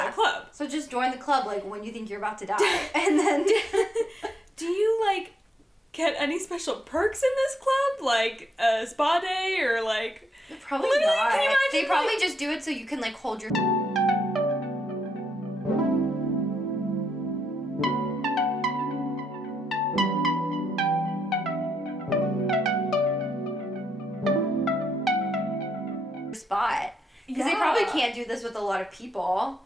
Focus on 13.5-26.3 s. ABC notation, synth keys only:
X:1
M:4/4
L:1/8
Q:1/4=112
K:Glyd
V:1 name="Synth keys"
[C,G,A,B,F]8 | [D,G,A,=C^DE]8 | [D,A,B,CF]8 | [E,F,G,B,D]8 |
[C,G,A,B,EF]8 | [D,G,A,=CDE]8 |]